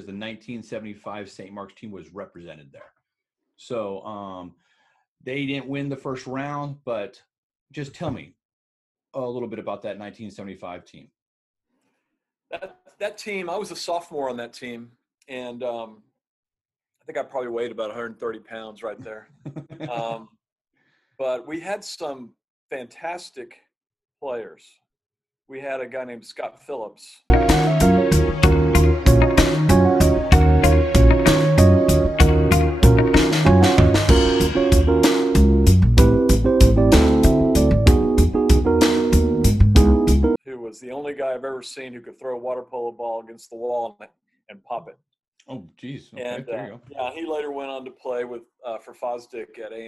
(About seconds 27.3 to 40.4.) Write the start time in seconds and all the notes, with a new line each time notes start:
Already playing: D#3 C#4 F4 F#4 A#4
27.34 D#4 F5
27.49 D#3 D#4 F#5, snare, closed hi-hat
27.67 E5
27.80 F#2 C#4 F4 F#4 A#4 F5, closed hi-hat
27.98 C#5
28.11 D#2, closed hi-hat
28.28 muted upright bass stroke
28.43 D#2 C#4 F4 F#4 A#4, kick, closed hi-hat
28.75 D#2 F4, closed hi-hat
29.06 A#1 C#4 F4 F#4 C#5, kick, closed hi-hat
29.22 D#4
29.37 D#3 D#4, snare, closed hi-hat
29.69 F#2 C#4 F4 F#4 C#5 G#5, closed hi-hat
29.85 F#5
30.00 D#2 D#5, closed hi-hat
30.16 muted upright bass stroke
30.32 D#2 C#4 D#4 F#4 A#4 F#5, kick, closed hi-hat
30.63 D#2 F4 C#5, closed hi-hat
30.94 A#1 C#4 F4 F#4 C#5, kick, closed hi-hat
31.11 D#4
31.26 D#3 D#4 C#5, snare, closed hi-hat
31.58 F#2 C#4 F4 F#4 C#5 D#5, closed hi-hat
31.88 D#2, closed hi-hat
32.04 muted upright bass stroke
32.19 D#2 C#4 F4 F#4 A#4, kick, closed hi-hat
32.51 D#2 F4, closed hi-hat
32.82 A#1 C#4 F4 F#4 A#4, kick, closed hi-hat
32.99 D#4
33.14 D#3 D#4, snare
33.32 snare
33.45 F#2 C#4 F4 F#4 C#5 G#5
33.61 F#5, snare
33.78 D#2 D#5, floor tom
33.93 muted upright bass stroke, snare
34.09 D#2 C#4 F4 F#4 A#4, kick, crash
34.25 muted upright bass stroke
34.40 D#2, closed hi-hat
34.55 C#4 F4 F#4 C#5, muted upright bass stroke
34.72 D#2, kick, closed hi-hat
34.87 C#4 F4 F#4 A#4
35.03 snare, closed hi-hat
35.35 C#2, closed hi-hat
35.66 F#2, closed hi-hat
35.82 A#1
35.97 A1 C4 E4 G4 B4, kick, closed hi-hat
36.29 A1, closed hi-hat
36.44 C4 E4 G4 C5
36.61 A1, kick, closed hi-hat
36.76 C4 E4 G4 D5
36.92 D2 C4 E4 F#4 A4, snare, closed hi-hat
37.23 D3 E5, closed hi-hat
37.40 muted upright bass stroke
37.55 D2 D5, closed hi-hat
37.71 A1
37.86 E2 B3 D#4 F#4 G#4, kick, closed hi-hat
38.02 muted upright bass stroke
38.18 E2, closed hi-hat
38.33 B3 D#4 F#4 G#4, muted upright bass stroke
38.50 E2, kick, closed hi-hat
38.65 B3 D#4 F#4 A#4
38.81 snare, closed hi-hat
39.12 D#2, closed hi-hat
39.44 G#2, closed hi-hat
39.60 G#2
39.75 C#2 B3 D#4 E4 G#4, kick, closed hi-hat
40.07 C#2, closed hi-hat
40.23 B3 D#4 E4 A#4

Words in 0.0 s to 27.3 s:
the 1975 St. Mark's team was represented there. So, um, they didn't win the first round, but just tell me a little bit about that 1975 team. That that team, I was a sophomore on that team, and um, I think I probably weighed about 130 pounds right there. um, but we had some fantastic players. We had a guy named Scott Phillips,